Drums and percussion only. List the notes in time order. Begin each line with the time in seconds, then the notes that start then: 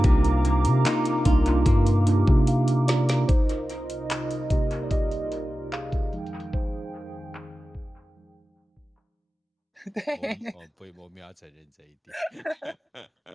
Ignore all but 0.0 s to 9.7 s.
0.04 kick, closed hi-hat
0.24 closed hi-hat
0.45 closed hi-hat
0.65 closed hi-hat
0.85 clap, closed hi-hat
1.05 closed hi-hat
1.25 kick, closed hi-hat
1.46 closed hi-hat
1.66 kick, closed hi-hat
1.86 closed hi-hat
2.07 closed hi-hat
2.27 kick
2.47 closed hi-hat
2.68 closed hi-hat
2.88 snare, closed hi-hat, open hi-hat
3.09 snare, closed hi-hat
3.29 kick, closed hi-hat
3.49 closed hi-hat
3.69 closed hi-hat
3.90 closed hi-hat
4.10 clap, closed hi-hat
4.31 closed hi-hat
4.50 kick, closed hi-hat
4.71 closed hi-hat
4.91 kick, closed hi-hat
5.11 closed hi-hat
5.32 closed hi-hat
5.72 clap, closed hi-hat
5.92 kick, closed hi-hat
6.13 closed hi-hat
6.26 closed hi-hat
6.40 closed hi-hat
6.53 kick
7.35 clap
7.75 kick
8.76 kick
8.97 clap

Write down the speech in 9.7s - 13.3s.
对，我不，我们要承认这一点。